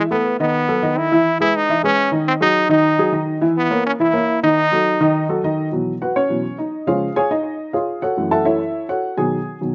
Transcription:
0.11 A3 B3 A4 B4
0.40 D#3 B3 D#4 D#5
0.68 F#3 F#4 A4
0.82 D#3 D#4 D#5
0.97 E4
1.12 E3 E4 E5
1.40 G#3 E4 G#4 B4
1.56 D#4
1.69 E3 E4 E5
1.83 G#3 C#4 G#4 B4
2.12 D#3 D#4 D#5
2.28 C4
2.41 F#3 D#4 F#4 G#4
2.69 D#3 D#4 D#5
2.98 F#3 F#4 G#4
3.12 D#3 D#4 D#5
3.41 E3 E4 E5
3.57 B3
3.70 A#3 A#4 C#5
3.86 C#4
4.00 E3 E4 E5
4.13 A#3 A#4 C#5
4.43 D#3 D#4 D#5
4.72 F#3 F#4 A4
5.00 D#3 D#4 D#5
5.29 F#3 F#4 A4
5.44 D#3 D#4 D#5
5.72 B2 E3 F#3
6.02 F#4 B4 F#5
6.16 C#4 C#5
6.29 B2 E3 F#3
6.58 D#4 D#5
6.87 C#3 F3 G#3 F4 G#4 C#5 F5
7.16 G#4 C#5 F5 G#5
7.31 D#4 D#5
7.73 F4 G#4 C#5 F5
8.02 F#4 A4 C#5 F#5
8.17 F#2 E3 A3
8.31 A4 E5 F#5 A5
8.45 E4 A4 C#5 E5
8.89 F#4 A4 C#5 F#5
9.17 B2 D#3 F#3 G#4 G#5
9.61 B2 D#3 F#3

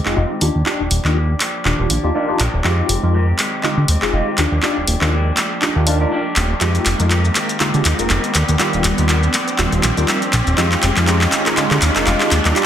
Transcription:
Already playing: riser
0.05 F1 G#3 C4 D#4 F4 G4 G#4, clap
0.16 F1 D#3 G#3 C4 D#4 F4 G4
0.41 D#2 F3 A#3 D4 D#4 F4 G4, open hi-hat
0.55 D#2
0.66 F3 A#3 D4 D#4 F4 G4, clap
0.80 D#1
0.91 D#1, open hi-hat
1.04 D#2 A#3 D4 D#4 F4 G4, clap
1.15 F3 A#3 D4 G4
1.29 A#3 D4 G4
1.40 F3 A#3 D4 G4, clap, open hi-hat
1.65 D#1 D#3 D4 F4 G4, clap
1.79 D#1 A#3 D4 G4
1.90 A#1 F3 A#3 D4 G4, open hi-hat
2.03 D#2 A#3 D4 D#4 F4 G4
2.14 F3 A#3 D4 D#4 F4 G4 A#4
2.28 D4 D#4 F4 G4
2.39 A#1 F3 A#3 D4 G4, clap, open hi-hat
2.54 D#1
2.64 F2 D#3 G#3 C4 D#4 F4 G4, clap
2.89 F1, open hi-hat
3.03 F2 G#3 C4 D#4 F4 G4 A#4
3.14 D#3 G#3 C4 G4
3.27 G#3 C4 G4
3.38 D#3 G#3 C4 G4, clap, open hi-hat
3.63 D3 G#3 D#4 F4 G4, clap
3.77 D3 G#3 C4 G4
3.88 D#2 D#3 G#3 C4 G4, open hi-hat
4.02 F1 G#3 C4 D#4 F4 G4 G#4, clap
4.13 F1 D#3 G#3 C4 D#4 F4 G4
4.37 D#2 F3 A#3 D4 D#4 F4 G4, clap, open hi-hat
4.52 D#2
4.62 F3 A#3 D4 D#4 F4 G4, clap
4.77 D#1
4.87 D#1, open hi-hat
5.01 D#2 A#3 D4 D#4 F4 G4, clap
5.12 F3 A#3 D4 G4
5.37 F3 A#3 D4 G4, clap, open hi-hat
5.61 D4 D#4 F4 G4, clap
5.75 D#2 A#3 D4 G4
5.86 F3 A#3 D4 D#4 F4 G4 A#4, open hi-hat
6.00 A#3 D4 D#4 F4 G4 A#4
6.11 F3 A#3 D4 G4
6.36 D#1 F3 A#3 D4 G4, clap, open hi-hat
6.61 F2 D#3 G#3 C4 D#4 F4 G4, clap, closed hi-hat, shaker
6.75 closed hi-hat, shaker
6.86 F1, clap, open hi-hat, shaker
6.99 F2 G#3 C4 D#4 F4 G4 A#4, closed hi-hat, shaker
7.10 D#3 G#3 C4 G4, clap, closed hi-hat, shaker
7.25 shaker
7.35 D#3 G#3 C4 G4, clap, open hi-hat, shaker
7.49 closed hi-hat, shaker
7.60 D3 G#3 D#4 F4 G4, clap, closed hi-hat, shaker
7.73 D3 G#3 C4 G4, closed hi-hat, shaker
7.84 D#2 D#3 G#3 C4 G4, clap, open hi-hat, shaker
7.98 F1 G#3 C4 D#4 F4 G4 A#4, closed hi-hat, shaker
8.10 F1 D#3 G#3 C4 G4, clap, closed hi-hat, shaker
8.24 closed hi-hat, shaker
8.34 D#2 F3 A#3 D4 G4, clap, open hi-hat, shaker
8.49 D#2, closed hi-hat, shaker
8.59 D#3 F3 G3 A#3 D4 F4 G4, clap, closed hi-hat, shaker
8.73 D#1, closed hi-hat, shaker
8.84 D#1, clap, open hi-hat, shaker
8.97 D#2 G3 A#3 D4 D#4 F4 G4 A#4, closed hi-hat, shaker
9.09 F3 A#3 D4 G4, clap, closed hi-hat, shaker
9.23 shaker
9.33 F3 A#3 D4 G4, clap, open hi-hat, shaker
9.48 closed hi-hat, shaker
9.58 D#1 D#3 G3 F4 G4, clap, closed hi-hat, shaker
9.72 D#1 A#3 D4 G4, closed hi-hat, shaker
9.83 A#1 F3 A#3 D4 G4, clap, open hi-hat, shaker
9.97 D#2 G3 A#3 D4 D#4 F4 G4 A#4, closed hi-hat, shaker
10.08 F3 A#3 D4 G4, clap, closed hi-hat, shaker
10.22 closed hi-hat, shaker
10.32 A#1 F3 A#3 D4 G4, clap, open hi-hat, shaker
10.47 D#1, closed hi-hat, shaker
10.57 F2 D#3 G#3 C4 D#4 F4 G4, clap, closed hi-hat, shaker
10.72 clap, closed hi-hat, shaker
10.83 F1, clap, open hi-hat, shaker
10.96 F2 G#3 C4 D#4 F4 G4 A#4, clap, closed hi-hat, shaker
11.07 D#3 G#3 C4 D#4 F4 G4, clap, closed hi-hat, shaker
11.21 G#3 C4 G4, clap, shaker
11.31 D#3 G#3 C4 G4, clap, open hi-hat, shaker
11.45 G#3 D#4 F4 A#4, clap, closed hi-hat, shaker
11.56 D3 G#3 D#4 F4 G4, clap, closed hi-hat, shaker
11.70 D3 G#3 C4 G4, clap, closed hi-hat, shaker
11.81 D#2 D#3 G#3 C4 G4, clap, open hi-hat, shaker
11.95 F1 G#3 C4 D#4 F4 G4 A#4, clap, closed hi-hat, shaker
12.06 F1 D#3 G#3 C4 D#4 F4 G4, clap, closed hi-hat, shaker
12.21 clap, closed hi-hat, shaker
12.31 D#2 F3 A#3 D4 G4, clap, open hi-hat, shaker
12.45 D#2 G3 D#4 F4 A#4, clap, closed hi-hat, shaker
12.55 F3 G3 A#3 D4 D#4 F4 G4, clap, closed hi-hat, shaker

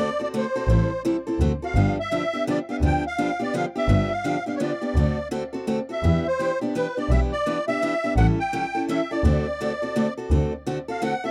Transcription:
Already playing: D5
0.20 C4 F#4 A4 D5
0.34 D3 A3 C4 F#4 A4
0.38 C5
0.56 C4 F#4 A4
0.67 A1 E3 G3 C4 E4 A4
1.05 E3 G3 C4 E4 A4
1.27 C4 E4 A4
1.39 D2 D3 A3 C4 F#4 A4
1.62 C4 F#4 A4 F5
1.75 G1 D3 F3 B3 D4 G4
2.00 E5
2.11 D3 F3 B3 D4 G4
2.33 B3 D4 G4
2.47 D3 F3 B3 D4 G4 D5
2.69 B3 D4 G4 F5
2.81 D2 D3 F3 B3 D4 G4
2.86 G5
3.07 F5
3.18 D3 F3 B3 D4 G4
3.40 B3 D4 G4 D5
3.54 D3 F3 B3 D4 G4 F5
3.75 B3 D4 G4 E5
3.88 G1 D3 F3 B3 D4 G4
4.12 F5
4.24 D3 F3 B3 D4 G4
4.46 B3 D4 G4 F5
4.56 C#5
4.60 D3 F3 B3 D4 G4 D5
4.81 B3 D4 G4
4.95 D2 D3 A3 C4 F#4 A4
5.31 D3 A3 C4 F#4 A4
5.53 C4 F#4 A4
5.67 D3 A3 C4 F#4 A4
5.89 C4 F#4 A4 E5
6.03 E2 E3 B3 D4 G4
6.27 C5
6.39 E3 B3 D4 G4
6.61 B3 D4 G4
6.75 E3 B3 D4 G4 B4
6.97 B3 D4 G4 D5
7.09 B1 E3 B3 D4 G4 E5
7.32 D5
7.46 E3 B3 D4 G4
7.68 B3 D4 G4 E5
7.82 E3 B3 D4 G4
8.04 B3 D4 G4
8.16 A1 E3 G3 C#4 E4 A4 F#5
8.40 G5
8.53 E3 G3 C#4 E4 A4
8.75 C#4 E4 A4
8.88 E3 G3 C#4 E4 A4 E5
9.11 C#4 E4 A4 D5
9.24 D2 D3 A3 C4 F#4 A4
9.61 D3 A3 C4 F#4 A4
9.82 C4 F#4 A4
9.96 D3 A3 C4 F#4 A4
10.17 C4 F#4 A4
10.30 D2 D3 A3 C4 F#4 A4
10.66 D3 A3 C4 F#4 A4
10.88 C4 F#4 A4 F5
11.02 D3 A3 C4 F#4 A4 F#5
11.24 C4 F#4 A4 E5

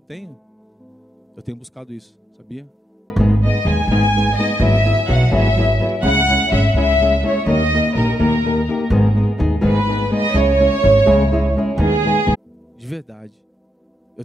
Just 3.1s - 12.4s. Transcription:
3.16 G#1 G#2 D#3 G#3 B3 D#4
3.20 G#4
3.45 G#3 B3 D#4 G#4 D#5
3.65 D#2 G#3 B3 D#4 G#4 G#5
3.87 G#1 D#3 G#5
3.91 G#2 G#3 B3 D#4 G#4
4.16 G#3 B3 D#4 G#4
4.39 G#3 B3 D#4 G#4 D#5
4.60 G#1 G#2 E3 F#3 B3 E4 G#4 E5
4.85 F#3 B3 E4 G#4
5.08 B1 F#3 B3 E4 G#4 F#5
5.31 G#1 G#2 E3 F#3 B3 E4 G#4 E5
5.57 F#3 B3 E4 G#4
5.80 F#3 B3 E4 G#4
6.03 C#2 C#3 G#3 C#4 E4 G#4 F#5
6.29 G#3 C#4 E4 G#4
6.52 G#1 G#3 C#4 E4 G#4 E5
6.74 C#2 C#3 G#3 C#4 E4 G#4 E5
7.01 G#3 C#4 E4 G#4
7.23 G#3 C#4 E4 G#4
7.27 C#5
7.46 D#2 D#3 A#3 D#4 G4 A#4 D#5
7.73 A#3 D#4 G4 A#4
7.95 A#1 A#3 D#4 G4 A#4
8.19 D#2 D#3 A#3 D#4 G4 A#4
8.45 A#3 D#4 G4 A#4
8.69 A#3 D#4 G4 A#4
8.90 G#1 G#2 D#3 G#3 B3 D#4 G#4
9.15 G#3 B3 D#4 G#4
9.38 D#2 G#3 B3 D#4 G#4
9.61 G#1 G#2 D#3 G#3 B3 D#4 G#4 B4
9.88 G#3 B3 D#4 G#4
10.11 G#3 B3 D#4 G#4
10.16 D#5
10.34 C#2 C#3 G#3 C#4 E4 G#4 C#5
10.59 G#3 C#4 E4 G#4
10.83 G#1 G#3 C#4 E4 G#4
11.06 C#2 C#3 G#3 C#4 E4 G#4
11.32 G#3 C#4 E4 G#4
11.56 G#3 C#4 E4 G#4
11.78 D#2 D#3 G#3 B3 D#4 G#4
12.06 G#3 B3 D#4 G#4
12.26 D#2 G#3 B3 D#4 G#4

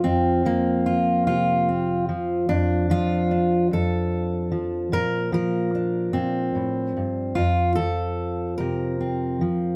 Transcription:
Already playing: F3 F4
0.04 F2 C4
0.45 F3 A#3
0.86 F4
1.27 C3 F4
1.69 C4
2.09 F3
2.49 F2 D4
2.90 F3 F4
3.31 D4
3.71 F2 A4
4.52 F3
4.92 A#2 A#4
5.32 F3 A#4
5.75 D4
6.13 A#2 C4
6.55 A2
6.97 G2
7.35 F2 F4
7.75 F3 A4
8.58 C3 A#4
9.01 C4
9.41 F3

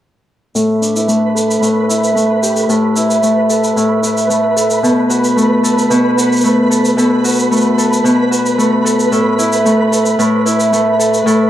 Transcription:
0.54 A2 A4 B4 B5, shaker
0.81 D4, shaker
0.95 E4, shaker
1.08 A3, shaker
1.35 A4, shaker
1.51 shaker
1.62 A2, shaker
1.88 E4, shaker
2.04 shaker
2.15 A3, shaker
2.42 G4, shaker
2.55 A4, shaker
2.69 A2 A4, shaker
2.96 E4, shaker
3.11 shaker
3.23 A3, shaker
3.50 A4, shaker
3.64 shaker
3.76 A2, shaker
4.03 E4, shaker
4.17 shaker
4.29 A3, shaker
4.56 A4, shaker
4.70 shaker
4.83 B2 A4, shaker
5.10 F#4, shaker
5.24 shaker
5.36 A3, shaker
5.63 A4, shaker
5.78 shaker
5.90 B2, shaker
6.17 F#4, shaker
6.32 shaker
6.37 shaker
6.41 A3, shaker
6.45 shaker
6.70 A4, shaker
6.85 shaker
6.97 B2 A4, shaker
7.24 F#4, shaker
7.28 shaker
7.32 shaker
7.35 shaker
7.39 shaker
7.51 A3, shaker
7.57 shaker
7.61 shaker
7.78 A4, shaker
7.93 shaker
8.04 B2, shaker
8.31 F#4, shaker
8.46 shaker
8.58 A3, shaker
8.85 A4, shaker
8.99 shaker
9.12 A2 A4, shaker
9.38 E4, shaker
9.53 shaker
9.65 A3, shaker
9.92 A4, shaker
10.06 shaker
10.19 A2, shaker
10.46 E4, shaker
10.60 shaker
10.72 A3, shaker
10.99 A4, shaker
11.14 shaker
11.26 A2 A4, shaker

